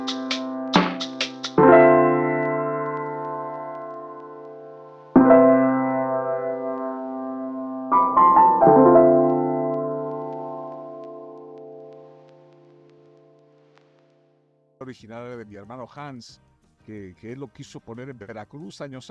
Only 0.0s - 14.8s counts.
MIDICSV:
0, 0, Header, 1, 3, 480
1, 0, Start_track
1, 0, Tempo, 895522
1, 874, Time_signature, 4, 2, 24, 8
1, 7937, End_track
2, 0, Start_track
2, 0, Title_t, "Upright piano"
2, 0, Program_c, 0, 0
2, 0, Control_c, 0, 64, 127
2, 0, Note_on_c, 0, 48, 73
2, 0, Note_on_c, 0, 60, 65
2, 0, Note_on_c, 0, 64, 58
2, 0, Note_on_c, 0, 71, 83
2, 838, Note_off_c, 0, 48, 0
2, 845, Note_on_c, 0, 50, 70
2, 851, Note_off_c, 0, 60, 0
2, 863, Note_off_c, 0, 64, 0
2, 872, Note_on_c, 0, 60, 65
2, 877, Note_off_c, 0, 71, 0
2, 882, Control_c, 0, 64, 0
2, 898, Note_on_c, 0, 65, 61
2, 923, Note_on_c, 0, 76, 76
2, 984, Control_c, 0, 64, 127
2, 2758, Note_off_c, 0, 50, 0
2, 2764, Note_on_c, 0, 48, 75
2, 2772, Note_off_c, 0, 60, 0
2, 2785, Note_off_c, 0, 65, 0
2, 2790, Note_on_c, 0, 60, 62
2, 2797, Note_off_c, 0, 76, 0
2, 2800, Control_c, 0, 64, 0
2, 2815, Note_on_c, 0, 71, 59
2, 2841, Note_on_c, 0, 76, 78
2, 2896, Control_c, 0, 64, 127
2, 3996, Note_off_c, 0, 76, 0
2, 4242, Note_on_c, 0, 86, 52
2, 4246, Note_on_c, 0, 83, 39
2, 4367, Note_off_c, 0, 86, 0
2, 4369, Note_off_c, 0, 83, 0
2, 4376, Note_on_c, 0, 84, 69
2, 4378, Note_on_c, 0, 81, 51
2, 4472, Note_off_c, 0, 84, 0
2, 4474, Note_off_c, 0, 81, 0
2, 4482, Note_on_c, 0, 81, 70
2, 4607, Note_off_c, 0, 81, 0
2, 4615, Note_on_c, 0, 79, 59
2, 4619, Note_on_c, 0, 76, 46
2, 4644, Note_on_c, 0, 50, 67
2, 4678, Note_off_c, 0, 48, 0
2, 4686, Note_off_c, 0, 60, 0
2, 4694, Note_on_c, 0, 60, 66
2, 4703, Note_off_c, 0, 71, 0
2, 4722, Control_c, 0, 64, 0
2, 4744, Note_on_c, 0, 65, 63
2, 4787, Note_off_c, 0, 76, 0
2, 4795, Note_on_c, 0, 76, 75
2, 4831, Control_c, 0, 64, 127
2, 4840, Note_off_c, 0, 79, 0
2, 6816, Note_off_c, 0, 50, 0
2, 6866, Note_off_c, 0, 60, 0
2, 6916, Note_off_c, 0, 65, 0
2, 6967, Note_off_c, 0, 76, 0
2, 7937, End_track
3, 0, Start_track
3, 0, Title_t, "Drums"
3, 41, Note_on_c, 9, 82, 41
3, 94, Note_off_c, 9, 82, 0
3, 165, Note_on_c, 9, 42, 52
3, 165, Note_on_c, 9, 82, 42
3, 219, Note_off_c, 9, 42, 0
3, 219, Note_off_c, 9, 82, 0
3, 394, Note_on_c, 9, 82, 60
3, 405, Note_on_c, 9, 38, 83
3, 448, Note_off_c, 9, 82, 0
3, 459, Note_off_c, 9, 38, 0
3, 538, Note_on_c, 9, 82, 36
3, 592, Note_off_c, 9, 82, 0
3, 646, Note_on_c, 9, 42, 64
3, 646, Note_on_c, 9, 82, 43
3, 700, Note_off_c, 9, 42, 0
3, 700, Note_off_c, 9, 82, 0
3, 771, Note_on_c, 9, 82, 46
3, 825, Note_off_c, 9, 82, 0
3, 7937, End_track
0, 0, End_of_file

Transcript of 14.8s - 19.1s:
original era de mi hermano Hans, que, él lo quiso poner en Veracruz años